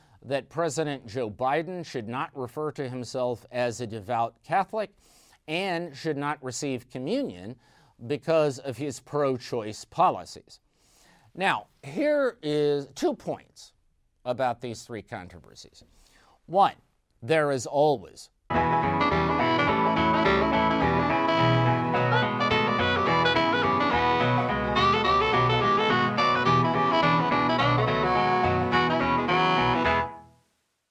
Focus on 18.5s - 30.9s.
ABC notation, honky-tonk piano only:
X:1
M:4/4
L:1/8
Q:"Swing" 1/4=212
K:E
V:1 name="Honky-tonk piano"
[Beg] [Beg] [Beg] [Beg] [Beg] [Beg] [Bef] [Beg] | [cea] [cea] [cea] [cea] [cea] [cea] [cea] [cea] | [Beg] [Beg] [Beg] [Beb] [Beg] [Beg] [Beg] [Beg] | [Bdf] [Bda] [Bdf] [Bdf] [Bdf] [Bdf] [Bdf] [Bdf] |
[Beg] [Beg] e [Beg] [Beg] [Beg] [Beg] [Beg] | [Bdf] [Bdf] [Bdf] [Bdg] [Bdf] [Bdf] [Bdf] [Bda] | [Bdf] [Bdf] [Bdf] [Bdf] [Bdf] [Bdf] [Bdf] [Bf] | [Beg] [Beg] [Beg] [Beg] [Beg] [Beg] [Beg] [Beg] |
[Bdf] [Bdf] [Bdf] [Bdf] [Bdg] [Bdf] [Bdf] [Bdf] | [Beg] [Beg] [Beg] [Beg] [Bef] [Beg] [Beg] [Beg] | [Beg] z6 z |]